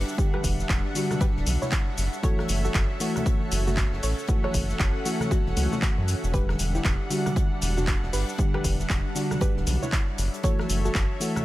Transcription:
Already playing: analog synth pad G3 D4 F#5, ambient pad G3 D4 E5 F#5, synth pluck G4 B4
0.08 shaker
0.18 fm electric piano D3 G3 G4, kick, closed hi-hat, shaker
0.34 synth pluck G4 B4, cross-stick, high conga
0.44 analog synth bass E1, kick, closed hi-hat, open hi-hat, shaker
0.59 snare, shaker
0.69 analog synth bass E1, kick, snare, clap, closed hi-hat, shaker
0.94 fm electric piano D3 G3 F#4, closed hi-hat, open hi-hat, shaker
1.11 cross-stick, snare, high conga, low conga, shaker
1.20 synth pluck G4 B4, kick, closed hi-hat, shaker
1.36 analog synth bass D1, snare
1.46 analog synth bass B1, closed hi-hat, open hi-hat, high conga, shaker
1.62 synth pluck E4 C#5, snare, low conga, shaker
1.71 kick, snare, clap, closed hi-hat, shaker
1.97 analog synth bass F#1, ambient pad C#4, analog synth pad A4 C#5 E5, closed hi-hat, open hi-hat, shaker
2.13 closed hi-hat, shaker
2.20 fm electric piano E3 A3 F#4, ambient pad A4, synth pluck A4 C#5, kick, closed hi-hat, shaker
2.39 cross-stick, snare, high conga
2.48 analog synth bass F#1, closed hi-hat, open hi-hat, shaker
2.64 synth pluck F#4 A4, snare, shaker
2.74 analog synth bass F#1, kick, snare, clap, closed hi-hat, shaker
3.00 fm electric piano E3 A3 F#4, closed hi-hat, open hi-hat, shaker
3.16 cross-stick, closed hi-hat, high conga, low conga, shaker
3.26 kick, closed hi-hat, shaker
3.51 analog synth bass F#1, closed hi-hat, open hi-hat, shaker
3.67 synth pluck A3 F#4, snare, low conga, shaker
3.77 kick, snare, clap, closed hi-hat, shaker
3.93 analog synth bass F#1, snare
4.03 analog synth bass A1, synth pluck A4 C#5, analog synth pad F#5, open hi-hat, shaker
4.19 shaker
4.27 fm electric piano E3 A3 F#4, kick, closed hi-hat, shaker
4.44 synth pluck A4 C#5, cross-stick, high conga
4.54 analog synth bass F#1, kick, closed hi-hat, open hi-hat, shaker
4.70 snare, shaker
4.79 analog synth bass F#1, kick, snare, clap, closed hi-hat, shaker
5.05 fm electric piano E3 A3 F#4, closed hi-hat, open hi-hat, shaker
5.20 cross-stick, snare, high conga, low conga, shaker
5.31 synth pluck A3 F#4, kick, closed hi-hat, shaker
5.46 analog synth bass E1, snare
5.56 analog synth bass C#2, fm electric piano E3 A3 F#4, closed hi-hat, open hi-hat, high conga, shaker
5.72 synth pluck A3 F#4, snare, low conga, shaker
5.82 kick, snare, clap, closed hi-hat, shaker
5.98 analog synth bass F#2
6.08 closed hi-hat, open hi-hat, shaker
6.24 analog synth bass E1, closed hi-hat, shaker
6.33 fm electric piano D3 G3 G4, analog synth pad G3 D4 F#5, ambient pad D4, synth pluck G4 B4, kick, closed hi-hat, shaker
6.49 cross-stick, snare, high conga
6.59 analog synth bass E1, ambient pad G3, closed hi-hat, open hi-hat, shaker
6.75 synth pluck E4 G4, snare, shaker
6.85 analog synth bass E1, kick, snare, clap, closed hi-hat, shaker
7.10 fm electric piano D3 G3 F#4, closed hi-hat, open hi-hat, shaker
7.26 cross-stick, closed hi-hat, high conga, low conga, shaker
7.36 kick, closed hi-hat, shaker
7.61 analog synth bass E1, closed hi-hat, open hi-hat, shaker
7.77 synth pluck D4 F#4, snare, low conga, shaker
7.87 kick, snare, clap, closed hi-hat, shaker
8.03 analog synth bass E1, snare
8.13 analog synth bass G1, synth pluck G4 B4, open hi-hat, shaker
8.29 shaker
8.38 fm electric piano D3 G3 G4, kick, closed hi-hat, shaker
8.54 synth pluck G4 B4, cross-stick, high conga
8.64 analog synth bass E1, kick, closed hi-hat, open hi-hat, shaker
8.80 snare, shaker
8.90 analog synth bass E1, kick, snare, clap, closed hi-hat, shaker
9.15 fm electric piano D3 G3 F#4, closed hi-hat, open hi-hat, shaker
9.31 cross-stick, snare, high conga, low conga, shaker
9.41 synth pluck G4 B4, kick, closed hi-hat, shaker
9.57 analog synth bass D1, snare
9.67 analog synth bass B1, closed hi-hat, open hi-hat, high conga, shaker
9.82 synth pluck E4 C#5, snare, low conga, shaker
9.92 kick, snare, clap, closed hi-hat, shaker
10.18 analog synth bass F#1, ambient pad C#4, analog synth pad A4 C#5 E5, closed hi-hat, open hi-hat, shaker
10.34 closed hi-hat, shaker
10.43 fm electric piano E3 A3 F#4, synth pluck A4 C#5, kick, closed hi-hat, shaker
10.59 cross-stick, snare, high conga
10.68 analog synth bass F#1, ambient pad A4, closed hi-hat, open hi-hat, shaker
10.85 synth pluck F#4 A4, snare, shaker
10.95 analog synth bass F#1, kick, snare, clap, closed hi-hat, shaker
11.20 fm electric piano E3 A3 F#4, closed hi-hat, open hi-hat, shaker
11.36 cross-stick, closed hi-hat, high conga, low conga, shaker

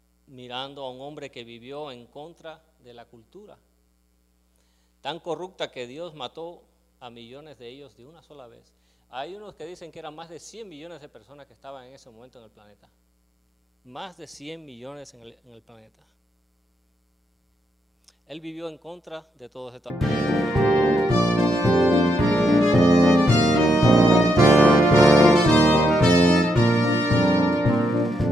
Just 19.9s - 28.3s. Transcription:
Already playing: trombone section F3
20.00 tuba D2, euphonium A#3, trombone section A#3, woodwind section F4 A#4, trumpet section G4, concert bass drum, snare, crash
20.28 french horn section F3 A#3 D4
20.42 trumpet section F4
20.55 tuba D2, euphonium G4, trumpet section C5, concert bass drum, snare
20.82 french horn section F3 A#3 D4
20.96 trumpet section A#4, snare
21.08 tuba A#1, trombone section F3 D4, euphonium F4, woodwind section D5, trumpet section D5, concert bass drum, snare
21.36 french horn section F3 A#3 D4, trumpet section C5, snare
21.51 snare
21.64 tuba F2, euphonium G4, concert bass drum, snare
21.91 french horn section F3 A#3 D4, euphonium F4, snare
22.05 snare
22.18 tuba A#1, trombone section G#3, euphonium D4, woodwind section G#4, trumpet section A#4, concert bass drum, snare, crash
22.47 french horn section G#3 A#3 D4
22.60 trumpet section G#4
22.73 tuba F2, euphonium C4, trumpet section D#5, concert bass drum, snare
23.01 french horn section G#3 A#3 D4
23.14 trumpet section D5, snare
23.26 tuba D#2, trombone section F#3 D#4, euphonium A#3, woodwind section F#4 D#5, trumpet section F5, concert bass drum, snare
23.54 french horn section F#3 A#3 D#4, trumpet section D#5, snare
23.69 snare
23.82 tuba A#1, euphonium C4, concert bass drum, snare
24.09 french horn section F#3 A#3 D#4, euphonium A#3, snare
24.23 snare
24.36 tuba D2, trombone section F3 D4, euphonium F4, woodwind section F4 D5, trumpet section G4, concert bass drum, snare, crash
24.64 french horn section F3 A#3 F4
24.80 trumpet section F4
24.91 tuba D2, woodwind section F4 D5, trumpet section A#4, concert bass drum, snare
25.19 french horn section F3 A#3 F4
25.32 trumpet section A4, snare
25.45 tuba D#2, trombone section G3 D#4, euphonium D#4, woodwind section G4 D#5, trumpet section C5, concert bass drum, snare
25.73 french horn section G3 A#3 D#4, snare
25.87 trumpet section A#4, snare
26.01 tuba F2, trombone section F3, woodwind section F4 D#5, trumpet section A4, concert bass drum, snare
26.28 french horn section F3 C4 D#4, snare
26.41 trumpet section A4, snare
26.54 tuba A#2, trombone section F3 D4, euphonium D4, woodwind section F4 D5, trumpet section A#4, concert bass drum, snare, crash
26.83 french horn section F3 A#3 D4
27.10 tuba F2, trombone section G3, concert bass drum, snare
27.37 french horn section F3 A#3 D4
27.51 trombone section F3, snare
27.65 tuba A#2, trombone section C4, concert bass drum, snare
27.92 french horn section F3 A#3 D4
28.06 trombone section A#3
28.19 tuba F2, trombone section D4, concert bass drum, snare

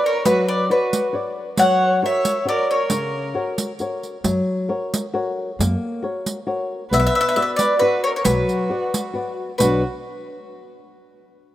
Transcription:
Already playing: nylon-string guitar B4 C#5 D5
0.06 violin A#4, mandolin C#5
0.25 nylon-string guitar F#3, violin F#4, mandolin B4, riq
0.49 violin B4, mandolin D5
0.70 violin F#4, nylon-string guitar B4 C#5 D5, mandolin B4
0.93 riq
1.13 nylon-string guitar B4 C#5 D5
1.57 nylon-string guitar F#3, violin C#5, mandolin F#5, riq
2.02 nylon-string guitar F#4 A#4 C#5, violin C#5, mandolin E5
2.25 riq
2.45 nylon-string guitar F#4 A#4 C#5, mandolin D5
2.50 violin A#4
2.71 violin A#4, mandolin C#5
2.90 nylon-string guitar C#3, riq
3.34 nylon-string guitar F#4 A#4 C#5
3.58 riq
3.79 nylon-string guitar F#4 A#4 C#5, riq
4.03 riq
4.24 upright bass F#2, nylon-string guitar F#3, riq
4.69 nylon-string guitar F#4 A#4 C#5
4.94 riq
5.13 nylon-string guitar F#4 A#4 C#5
5.59 upright bass F#2, nylon-string guitar A#3, riq
6.02 nylon-string guitar F#4 A#4 C#5
6.26 riq
6.47 nylon-string guitar F#4 A#4 C#5
6.90 upright bass B1, nylon-string guitar B3, violin B4, mandolin E5, riq
7.00 mandolin E5
7.07 mandolin E5
7.15 mandolin E5
7.21 mandolin E5
7.29 mandolin E5
7.36 nylon-string guitar F#4 B4 D5, mandolin E5
7.42 mandolin E5
7.56 violin B4, mandolin D5, riq
7.79 violin F#4, nylon-string guitar F#4 B4 D5, mandolin B4
8.04 violin A#4, mandolin C#5
8.16 violin A#4, mandolin C#5
8.25 upright bass B1, nylon-string guitar F#3, violin F#4, mandolin B4, riq
8.49 riq
8.70 nylon-string guitar F#4 B4 D5
8.94 riq
9.14 nylon-string guitar F#4 B4 D5
9.58 upright bass B1, nylon-string guitar B2 F#3 B3 D4 F#4, violin F#4, mandolin B4, riq

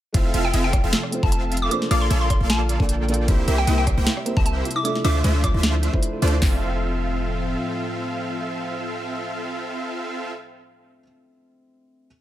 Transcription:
0.12 808-style bass F1, analog synth pad C3 F3 A4, felt piano A3 C4 E4 F4 C5, supersaw synth C4 F4 A4 E5 F5, kick, closed hi-hat
0.34 808-style bass F1, supersaw synth C4 F4 A4 E5 F5, closed hi-hat
0.45 synth pluck G5
0.54 808-style bass F1, supersaw synth C4 F4 A4 E5 F5, closed hi-hat
0.64 synth pluck G5
0.73 synth pluck G5, kick, cross-stick, closed hi-hat
0.84 808-style bass F1, supersaw synth C4 F4 A4 E5 F5
0.93 snare, closed hi-hat
1.03 cross-stick
1.10 felt piano A3 C4 F4, closed hi-hat
1.14 felt piano C5
1.23 808-style bass F1, supersaw synth C4 F4 A4 E5 F5, synth pluck A5, kick
1.32 synth pluck A5, closed hi-hat
1.52 closed hi-hat
1.57 closed hi-hat
1.62 synth pluck D6
1.69 analog synth pad D3 A#3 F4, felt piano A#3 D4 F4 A4 C5, synth pluck D6, closed hi-hat
1.82 snare
1.91 808-style bass A#1, supersaw synth A#3 F4 A4 D5 F5, synth pluck D6, closed hi-hat
2.01 synth pluck C6
2.10 808-style bass A#1, supersaw synth A#3 F4 A4 D5 F5, closed hi-hat
2.21 synth pluck C6
2.30 synth pluck C6, kick, cross-stick, closed hi-hat
2.41 808-style bass A#1, supersaw synth A#3 F4 A4 D5 F5
2.50 synth pluck A5, snare, closed hi-hat
2.69 closed hi-hat
2.79 808-style bass A#1, felt piano A#3 D4 F4 A4 D5, supersaw synth A#3 D5 G5, kick
2.89 closed hi-hat
3.08 felt piano A#3 D4 F4 A4 D5, closed hi-hat
3.14 closed hi-hat
3.26 808-style bass C2, analog synth pad C3 G3 E5, felt piano A#3 C4 E4 G4 C5, supersaw synth A#3 E4 G4 C5 E5, synth arpeggio sound E4, kick, closed hi-hat
3.39 synth arpeggio sound G4
3.48 808-style bass C2, supersaw synth A#3 E4 G4 C5 E5, synth arpeggio sound A#4, closed hi-hat
3.58 synth arpeggio sound C5, synth pluck G5
3.67 808-style bass C2, supersaw synth A#3 E4 G4 C5 E5, synth arpeggio sound E5, closed hi-hat
3.78 synth arpeggio sound C5, synth pluck G5
3.87 synth pluck G5, kick, cross-stick, closed hi-hat
3.97 808-style bass C2, supersaw synth A#3 E4 G4 C5 G5, synth arpeggio sound G4
4.07 synth arpeggio sound E4, snare, closed hi-hat
4.17 synth arpeggio sound G4, cross-stick
4.25 felt piano A#3 C4 E4 G4 C5, synth arpeggio sound A#4, closed hi-hat
4.37 808-style bass C2, supersaw synth A#3 E4 G4 C5 E5, synth pluck A5, kick
4.46 synth arpeggio sound E5, synth pluck A5, closed hi-hat
4.56 synth arpeggio sound C5
4.65 analog synth pad F3 D4, synth arpeggio sound F4, closed hi-hat
4.71 closed hi-hat
4.76 synth arpeggio sound E4, synth pluck D6
4.83 felt piano A3 D4 F4 A4 E5, synth arpeggio sound D4, synth pluck D6, closed hi-hat
4.96 synth arpeggio sound E4, snare
5.04 808-style bass D2, supersaw synth A3 D4 F4 C5 E5, synth arpeggio sound F4, synth pluck D6, closed hi-hat
5.15 synth arpeggio sound A4
5.24 808-style bass D2, supersaw synth A3 D4 F4 C5 E5, synth arpeggio sound C5, closed hi-hat
5.35 synth arpeggio sound A4
5.44 synth arpeggio sound F4, synth pluck D6, kick, cross-stick, closed hi-hat
5.54 808-style bass D2, supersaw synth A3 D4 F4 C5 E5, synth arpeggio sound E4
5.63 synth arpeggio sound D4, snare, closed hi-hat
5.74 synth arpeggio sound E4
5.83 synth arpeggio sound F4, closed hi-hat
5.93 felt piano A3 D4 E4 F4 C5, synth arpeggio sound A4, kick
6.03 synth arpeggio sound C5, closed hi-hat
6.13 synth arpeggio sound A4
6.21 808-style bass D2, felt piano A3 D4 E4 F4 C5, supersaw synth A3 D4 F4 C5 D5, synth arpeggio sound F4, closed hi-hat
6.27 closed hi-hat
6.33 synth arpeggio sound E4
6.39 808-style bass F1, analog synth pad A2 F3 C4, felt piano A3 C4, supersaw synth C4 F4 A4, synth arpeggio sound E4, kick, snare, open hi-hat
6.43 felt piano F4 C5

